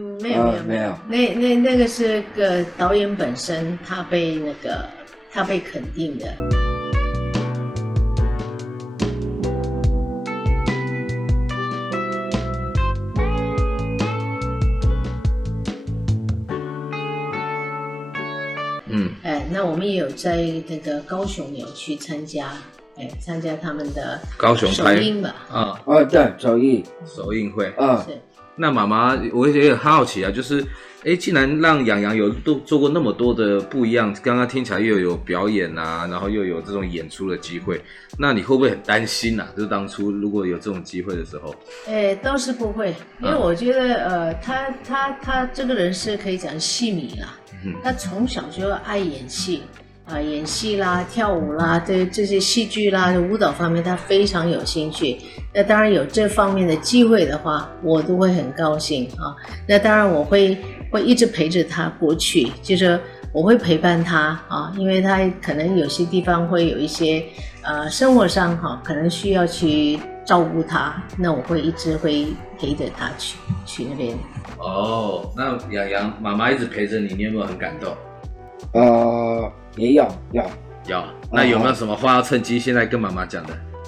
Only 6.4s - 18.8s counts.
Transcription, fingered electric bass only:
Already playing: B1
7.14 B1
7.34 B2
7.75 A2
9.01 B1
9.43 C2
10.46 C2
10.67 C3
11.09 B2
12.33 B1
12.75 G1
13.17 A1
13.79 A1
14.00 A2
14.41 B1
14.84 B1
15.25 muted fingered electric bass stroke
15.46 A1
15.67 muted fingered electric bass stroke
15.87 A1
16.08 A2

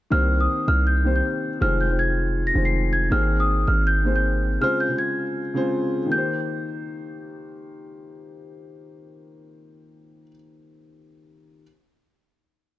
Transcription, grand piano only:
0.10 D#3 A#3 C4 G4 C5
1.04 D#3 A#3 C4 G4 C5
1.60 D#3 G#3 C4 F4 C5
1.89 D#3 G#3 C4 F4 C5
2.54 D#3 G#3 C4 F4 C5
3.10 D#3 A#3 C4 G#4 C5
4.04 D#3 A#3 C4 G#4 C5
4.60 C#3 G#3 C4 F4 C5
4.89 C#3 G#3 C4 F4 C5
5.54 C#3 G#3 C4 F4 C5
6.06 D#3 A#3
6.14 G4 C5

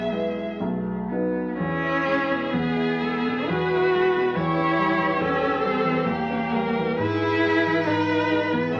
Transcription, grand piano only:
Already playing: B1 B2 G#3 E4 B4
0.12 G#3 E4 B4
0.60 B1 B2
1.11 F#3 D#4 B4
1.60 E2
1.83 E4
2.07 G#3
2.31 B2
2.53 E2
2.76 E4
3.02 G#3
3.28 B2
3.50 E2
3.73 E4
3.94 G#3
4.16 B2
4.36 E2
4.57 C#4
4.79 G3
4.98 E3
5.20 E2
5.41 C#4
5.64 G3
5.85 E3
6.06 E2
6.30 C#4
6.55 G3
6.79 E3
6.98 G#2
7.23 E4
7.45 G#3
7.66 E3
7.87 G#2
8.09 E4
8.30 G#3
8.53 E3
8.74 A2

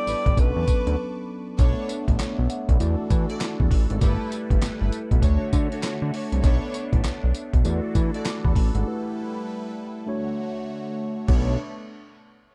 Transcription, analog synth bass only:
0.07 A1
0.26 A1
0.37 B1
0.56 E2
0.87 D2
1.59 B1
2.08 A1
2.20 B1
2.39 B1
2.69 B1
2.80 E2
3.10 E3
3.60 E2
3.71 A1
3.90 G#1
4.01 G1
4.50 G1
4.62 G1
4.81 G1
5.11 B1
5.22 D2
5.53 D3
6.02 D3
6.32 C2
6.44 B1
6.93 A1
7.04 B1
7.23 B1
7.53 B1
7.65 E2
7.95 E3
8.45 E2
8.56 A1
8.75 G#1
11.28 B1

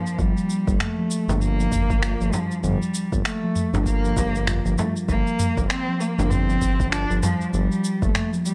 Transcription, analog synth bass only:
0.19 G1
0.67 G1
1.28 G1
1.72 G1
2.20 G1
2.63 G1
3.12 G1
3.73 G1
4.17 G1
4.65 G1
5.08 G1
5.57 G1
6.18 G1
6.62 G1
7.10 G1
7.53 G1
8.02 G1

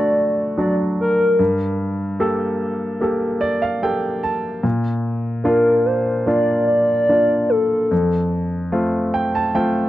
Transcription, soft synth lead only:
Already playing: D5
0.61 D5
1.01 A#4
5.47 A#4
5.86 C5
6.27 D5
6.66 D5
7.50 A4

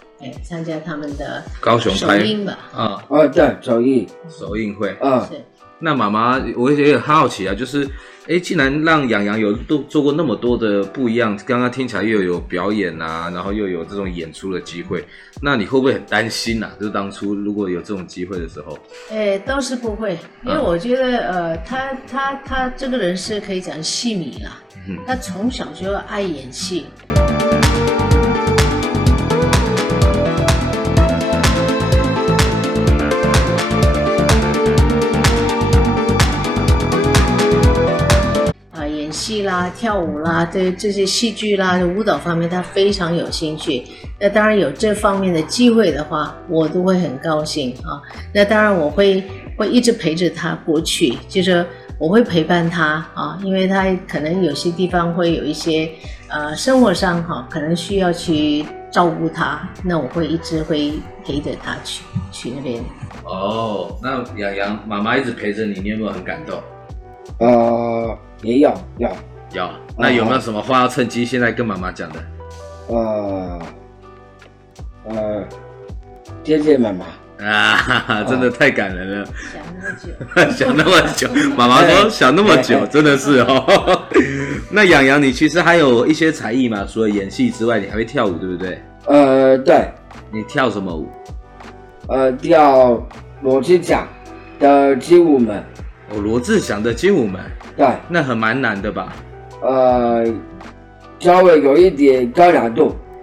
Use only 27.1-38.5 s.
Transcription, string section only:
Already playing: D6
27.16 A#3 G5 A5
29.07 B4 E5 G#5
30.97 C5 A5 E6
32.87 A4 D5 F5 D6
34.78 A#3 G5 A5 D6
36.68 B4 E5 G#5

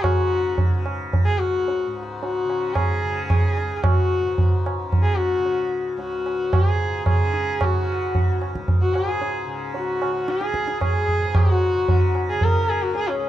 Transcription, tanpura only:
Already playing: C#2 G#2 C#3
0.09 C#3
0.68 C#3
1.28 C#2
1.86 G#2
2.45 C#3
3.03 C#3
3.62 C#2
4.20 G#2
4.79 C#3
5.38 C#3
5.97 C#2
6.55 G#2
7.14 C#3
7.72 C#3
8.30 C#2
8.88 G#2
9.46 C#3
10.03 C#3
10.60 C#2
11.18 G#2
11.76 C#3
12.34 C#3
12.92 C#2

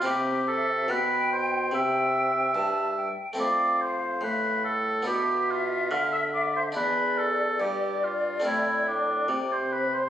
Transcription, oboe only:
0.06 G4
0.48 A4
0.90 B4
1.32 C5
1.75 E5
3.40 D5
3.81 C5
4.24 B4
4.65 A4
5.07 G4
5.50 F4
5.92 F5
6.13 E5
6.34 D5
6.57 C5
6.76 B4
7.18 A4
7.61 G4
8.03 F4
8.46 E4
8.88 D4
9.30 D5
9.52 C5
9.73 B4
9.94 C5

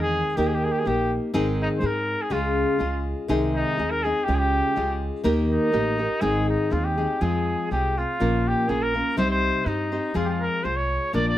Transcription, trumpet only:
0.01 G#4
0.37 G4
0.47 G#4
0.54 G4
0.64 G#4
0.71 G4
0.79 G#4
0.87 G4
1.62 D#4
1.78 C5
1.86 A#4
2.22 G#4
2.32 F4
3.55 D#4
3.91 A#4
4.03 G#4
4.24 G4
4.34 G#4
4.38 G4
5.50 D#4
6.21 G#4
6.49 D#4
6.72 F4
6.85 G4
7.21 G#4
7.71 G4
7.98 F4
8.48 G4
8.68 G#4
8.82 A#4
9.18 C5
9.31 C5
9.66 D#4
10.16 F4
10.25 F4 G4
10.40 A#4
10.64 C5
10.76 C#5
11.15 D5
11.28 D5

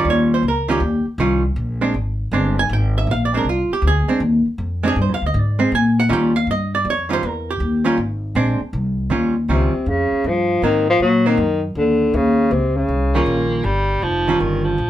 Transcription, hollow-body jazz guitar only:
Already playing: D#3 G3 C#4 F4
0.10 C#5
0.34 C5
0.48 A#4
0.68 D#3 G3 C#4 F4 G4
1.20 D#3 G3 C#4 F4
1.81 G#3 C4 D4
2.33 G#3 C4 D4
2.59 G#5
2.73 G5
2.98 E5
3.11 F5
3.25 D5
3.34 G#3 C4 D4 A#4
3.49 F4
3.73 G4
3.87 G#4
4.08 G#3 C4 D4
4.83 G#3 C4 D4
4.88 G#4
5.02 C5
5.14 F5
5.26 D#5
5.40 D5
5.59 G#3 C4
5.75 G#5
6.00 F#5
6.09 D#3 G3 C#4 F4 G5
6.36 F5
6.51 D#5
6.75 D5
6.90 C#5
7.09 D#3 G3 C#4 F4
7.13 C5
7.27 A#4
7.51 G4
7.84 D#3 G3 C#4 F4
8.36 G#3 C4 D4
9.10 D#3 G3 C#4 F4
9.49 D#3 G3 C#4 F4
10.63 F#3 A#3 C4
11.26 F#3 A#3 C4
13.15 D#3 G3 C#4 F4
14.28 D#3 G3 C#4 F4

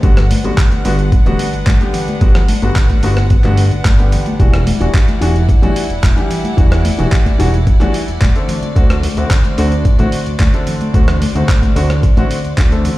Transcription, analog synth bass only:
0.03 G1
0.44 G1
0.85 G1
1.26 D1
1.54 G1
1.67 G1
2.21 G1
2.62 G1
3.03 G1
3.44 G2
3.72 G1
3.85 G1
4.40 E1
4.81 E1
5.21 E1
5.63 B1
5.90 E1
6.03 E1
6.58 E1
6.99 E1
7.40 E1
7.81 B1
8.08 E1
8.22 E1
8.76 D2
9.17 D2
9.58 D2
9.85 A1
9.99 A1
10.27 D2
10.40 D2
10.94 D2
11.35 D2
11.76 D2
12.17 A1
12.44 D2
12.58 D2

